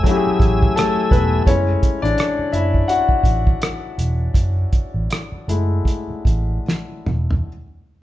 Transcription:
Already playing: A3 G#5 E6
0.03 F#3 A3 C#4, kick, closed hi-hat
0.09 E4 G4
0.17 G#4
0.27 muted fingered electric bass stroke
0.40 A1, kick, closed hi-hat
0.63 kick
0.76 A3 A4, cross-stick, closed hi-hat
1.11 E1 B3 B4, kick, closed hi-hat
1.47 F#1 G#3 A3 C#4 E4 C#5, kick, closed hi-hat
1.83 kick, closed hi-hat
2.02 A1 D4 D5, closed hi-hat
2.18 cross-stick, closed hi-hat
2.39 muted fingered electric bass stroke
2.52 F#1 E4 E5, closed hi-hat
2.74 kick
2.88 F#4 F#5, closed hi-hat
3.09 muted fingered electric bass stroke, kick
3.24 A1, kick, closed hi-hat
3.47 kick
3.62 cross-stick, closed hi-hat
3.98 E1, closed hi-hat
4.34 F#1, kick, closed hi-hat
4.73 kick, closed hi-hat
4.94 A1
5.10 cross-stick, closed hi-hat
5.32 muted fingered electric bass stroke
5.48 F#1 G#3 A3 E4, closed hi-hat
5.85 kick, closed hi-hat
6.10 muted fingered electric bass stroke
6.25 A1, kick, closed hi-hat
6.68 snare
7.06 E1, mid tom
7.31 floor tom

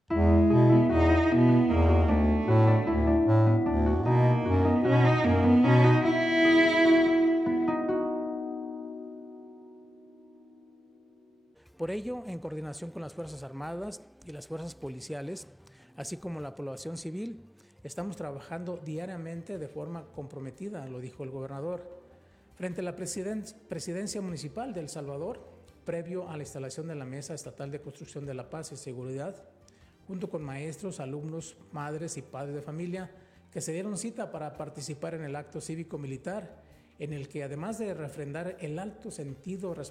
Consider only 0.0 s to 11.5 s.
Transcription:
0.10 E2 G#3 E4
0.50 B2 G#4
0.69 B3 E4
0.89 E2 D#4 F#4
1.09 E4
1.28 B2 B3
1.49 B3
1.68 E2 A#3 D#4
1.88 F#4
2.07 D2 A3 D4
2.47 A2 F#4
2.67 D4
2.87 D2 E4
3.07 D4
3.26 A2
3.46 B3
3.65 D2 D4
3.86 F#4
4.04 B2 A#3 D#4
4.44 F#2 F#4
4.65 B3 D#4
4.84 B2 C#4 F#4
5.04 D#4
5.24 F#2 A#3
5.44 B3
5.64 B2 C#4 D#4
5.83 D#4 F#4
6.04 E4
6.45 G#4
6.65 E4
6.85 F#4
7.06 E4
7.46 B3
7.68 D#4
7.88 F#4

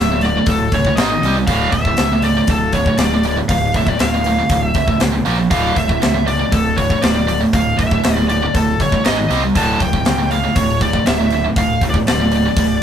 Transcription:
Already playing: D1 E5
0.00 D2 A2
0.09 D2 A2
0.21 D2 A2 D5, open hi-hat
0.34 D2 A2
0.46 D1 D2 A2 A4, kick, open hi-hat
0.72 C#2 D2 A2 C#5, kick, open hi-hat
0.85 D2 A2, kick
0.96 G#1 G#2 D#3 G#3 D#5, snare, open hi-hat
1.09 G#2 D#3
1.21 C2 C3 G3 C4, open hi-hat
1.37 C3 G3
1.47 D1 D2 A2 D3 F5, kick, open hi-hat
1.72 D1 D2 A2 E5, kick, open hi-hat
1.85 D2 A2, kick
1.97 C#2 D2 A2, snare, open hi-hat
2.09 D2 A2
2.21 D2 A2 D5, open hi-hat
2.33 D2 A2
2.47 D1 D2 A2 A4, kick, open hi-hat
2.72 D2 A2 C#5, kick, open hi-hat
2.86 D2 A2, kick
2.98 D1 D2 A2 D5, snare, open hi-hat
3.11 D2 A2
3.23 D2 A2, open hi-hat
3.36 D2 A2
3.49 D1 D2 A2 F5, kick, open hi-hat
3.74 D1 D2 A2 E5, kick, open hi-hat
3.87 D2 A2 D5, kick
3.99 D1 D2 A2 F5, snare, open hi-hat
4.13 D2 A2
4.24 D2 A2, open hi-hat
4.39 D2 A2
4.49 D1 D2 A2, kick, open hi-hat
4.65 E5
4.74 C#2 D2 A2, kick, open hi-hat
4.88 D2 A2, kick
5.00 C#2 D2 A2, snare, open hi-hat
5.14 D2 A2
5.26 A#1 A#2 F3 A#3, open hi-hat
5.39 A#2 F3
5.51 D1 D2 A2 D3 F5, kick, open hi-hat
5.76 D1 D2 A2 E5, kick, open hi-hat
5.87 D2 A2, kick
6.00 C#2 D2 A2, snare, open hi-hat
6.13 D2 A2
6.25 D2 A2 D5, open hi-hat
6.38 D2 A2
6.50 D1 D2 A2 A4, kick, open hi-hat
6.76 D2 A2 C#5, kick, open hi-hat
6.89 D2 A2, kick
7.01 D1 D2 A2 D5, snare, open hi-hat
7.14 D2 A2
7.27 D2 A2, open hi-hat
7.40 D2 A2
7.53 D1 D2 A2 F5, kick, open hi-hat
7.77 D1 D2 A2 E5, kick, open hi-hat
7.90 D2 A2, kick
8.03 D1 D2 A2, snare, open hi-hat
8.16 D2 A2
8.28 D2 A2 D5, open hi-hat
8.42 D2 A2
8.55 D1 D2 A2 A4, kick, open hi-hat
8.79 G1 D2 A2 C#5, kick, open hi-hat
8.92 D2 A2, kick
9.05 G#1 G#2 D#3 G#3 D#5, snare, open hi-hat
9.18 G#2 D#3
9.30 C2 C3 G3 C4, open hi-hat
9.42 C3 G3
9.55 D1 D2 A2 D3 A5, kick, open hi-hat
9.80 D1 D2 A2 G5, kick, open hi-hat
9.93 D2 A2, kick
10.05 C#2 D2 A2, snare, open hi-hat
10.20 D2 A2
10.31 D2 A2 F5, open hi-hat
10.46 D2 A2
10.56 D1 D2 A2 C#5, kick, open hi-hat
10.81 D2 A2 D5, kick, open hi-hat
10.93 D2 A2, kick
11.06 D1 D2 A2 E5, snare, open hi-hat
11.21 D2 A2
11.31 D2 A2, open hi-hat
11.47 D2 A2
11.56 D1 D2 A2 F5, kick, open hi-hat
11.81 D1, kick, open hi-hat
11.85 D2 A2
11.90 D5
11.94 D2 A2, kick
12.07 D1 D2 A2 D5, snare, open hi-hat
12.22 D2 A2
12.31 D2, open hi-hat
12.36 A2
12.48 D2 A2
12.56 D1, kick, open hi-hat
12.61 D2 A2

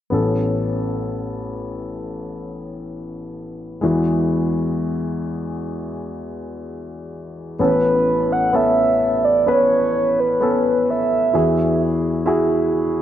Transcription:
0.10 A1 A2 B3 C#4 A4
3.81 E2 E3 G#3 E4 F#4
7.59 A1 A2 B3 C#4 A4 B4
8.32 F#5
8.53 B3 C#4 A4 E5
9.24 D5
9.46 B3 C#4 B4 C#5
10.20 B4
10.41 B3 C#4 A4
10.90 E5
11.33 E2 E3 E4 F#4 G#4
12.26 E4 F#4 G#4

